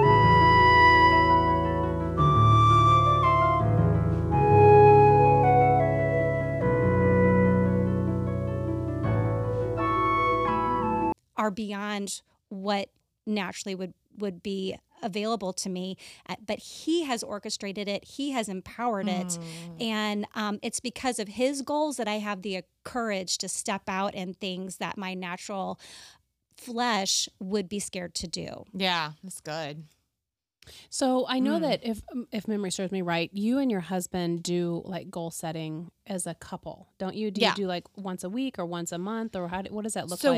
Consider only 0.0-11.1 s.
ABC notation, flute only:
X:1
M:3/4
L:1/8
Q:1/4=83
K:A
V:1 name="Flute"
b4- b z | d'3 =c' z2 | g3 f e2 | B4 z2 |
z2 c'2 b a |]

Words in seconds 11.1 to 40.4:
are beyond what naturally would would be available to me Uh, but he has orchestrated it. He has empowered it. And um, it's because of his goals that i have the uh, courage to step out in things that my natural flesh would be scared to do. Yeah, that's good. So I know Mm. that if if memory serves me right, you and your husband do like goal setting as a couple, don't you? Do Yeah. you do like once a week or once a month or how? Do, what does that look so like?